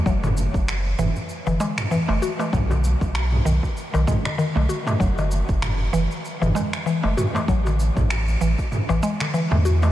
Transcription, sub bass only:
X:1
M:4/4
L:1/16
Q:"Swing 16ths" 1/4=97
K:F#dor
V:1 name="Sub bass" clef=bass
F,,,3 F,,,3 F,,, z2 F,,, z3 F,,, z2 | B,,,3 B,,,3 B,,, z2 B,,, z3 B,,, z2 | F,,,3 F,,,3 F,,, z2 F,,, z3 F,,, z2 | A,,,3 A,,,3 A,,, z2 A,,, z3 E,,3 |]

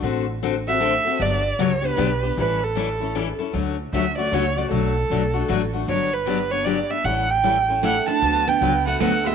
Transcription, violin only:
X:1
M:3/4
L:1/8
Q:"Swing" 1/4=154
K:D
V:1 name="Violin"
z3 e3 | d2 c B2 z | B A4 z | z2 e d c d |
A4- A z | c B2 c d e | f g2 z f a- | a g2 f f e |]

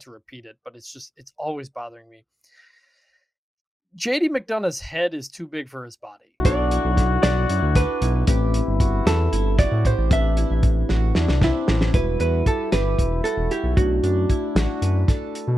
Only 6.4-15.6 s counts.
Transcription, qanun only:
X:1
M:7/8
L:1/8
Q:1/4=114
K:Em
V:1 name="Qanun"
D E2 F E D E | G2 F2 E F G | D E2 F E D E | E F G G2 F E- |
E D E F B A2 |]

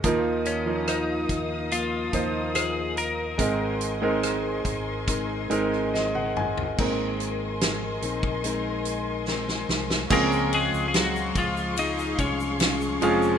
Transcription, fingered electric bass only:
X:1
M:4/4
L:1/16
Q:1/4=72
K:Db
V:1 name="Fingered electric bass" clef=bass
E,,6 E,,4 E,,6 | A,,,6 A,,,4 A,,,6 | A,,,6 B,,,8 C,,2 | D,,3 D,,3 D,,4 C,,4 F,,,2 |]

